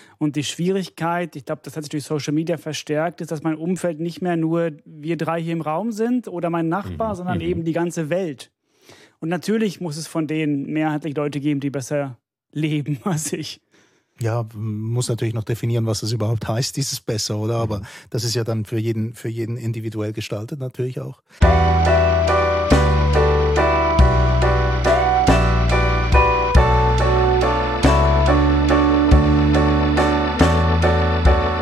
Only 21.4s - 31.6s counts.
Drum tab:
RD |xxxxxxxxxxxx|xxxxxxxxxxxx|
SD |---o----oo--|---o----oo--|
BD |o-----o----o|o-----o----o|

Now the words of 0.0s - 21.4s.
Und die Schwierigkeit, ich glaube, das hat sich durch Social Media verstärkt, ist, dass mein Umfeld nicht mehr nur wir drei hier im Raum sind oder mein Nachbar, mhm. sondern mhm. eben die ganze Welt. Und natürlich muss es von denen mehrheitlich Leute geben, die besser leben als ich. Ja, muss natürlich noch definieren, was das überhaupt heißt, dieses besser, oder? Aber mhm. das ist ja dann für jeden, für jeden individuell gestaltet natürlich auch.